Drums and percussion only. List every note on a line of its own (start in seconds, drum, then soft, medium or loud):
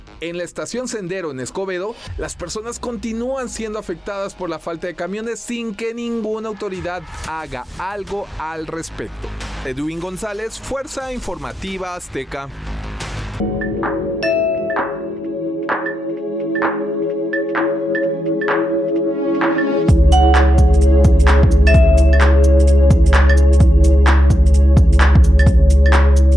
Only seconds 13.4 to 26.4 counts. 13.61 claves medium
13.76 shaker soft
13.84 clap medium
13.84 shaker medium
14.23 claves medium
14.23 shaker soft
14.31 shaker soft
14.54 shaker medium
14.70 claves soft
14.77 clap loud
14.77 shaker medium
15.16 shaker soft
15.24 shaker medium
15.62 shaker soft
15.70 clap loud
15.70 shaker medium
15.86 claves soft
16.09 shaker soft
16.17 shaker soft
16.40 shaker medium
16.55 claves soft
16.63 clap medium
16.63 shaker medium
17.02 shaker soft
17.09 shaker soft
17.33 claves medium
17.49 shaker soft
17.56 clap loud
17.56 shaker soft
17.95 claves soft
17.95 shaker soft
18.03 shaker soft
18.26 shaker soft
18.41 claves soft
18.49 clap loud
18.49 shaker soft
18.88 shaker soft
18.96 shaker soft
19.34 shaker soft
19.42 clap loud
19.42 shaker soft
19.58 claves soft
19.81 shaker soft
19.89 kick loud
19.89 shaker medium
20.12 cabasa medium
20.12 shaker medium
20.35 clap loud
20.35 shaker medium
20.58 kick medium
20.58 cabasa medium
20.74 shaker soft
20.82 shaker medium
21.04 kick loud
21.04 cabasa medium
21.20 shaker medium
21.28 clap loud
21.28 shaker medium
21.43 kick loud
21.51 cabasa medium
21.67 claves medium
21.67 shaker soft
21.74 kick loud
21.74 shaker medium
21.98 cabasa medium
21.98 shaker medium
22.13 claves soft
22.21 clap loud
22.21 shaker medium
22.44 cabasa medium
22.60 shaker soft
22.68 shaker medium
22.90 kick loud
22.90 cabasa medium
23.06 shaker medium
23.14 clap loud
23.14 cabasa soft
23.14 shaker medium
23.29 claves medium
23.37 cabasa medium
23.53 shaker soft
23.60 kick loud
23.60 shaker medium
23.84 cabasa medium
23.84 shaker medium
24.07 clap loud
24.07 shaker medium
24.30 kick medium
24.30 cabasa medium
24.46 shaker soft
24.54 shaker medium
24.77 kick loud
24.77 cabasa medium
24.93 shaker medium
25.01 clap loud
25.01 shaker medium
25.15 kick loud
25.24 cabasa medium
25.39 claves medium
25.39 shaker soft
25.46 kick loud
25.46 shaker medium
25.70 cabasa medium
25.70 shaker medium
25.86 claves soft
25.93 clap loud
25.93 shaker medium
26.17 cabasa medium
26.32 shaker soft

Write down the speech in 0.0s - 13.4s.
En la estación Sendero en Escobedo, las personas continúan siendo afectadas por la falta de camiones sin que ninguna autoridad haga algo al respecto. Edwin González, Fuerza Informativa Azteca.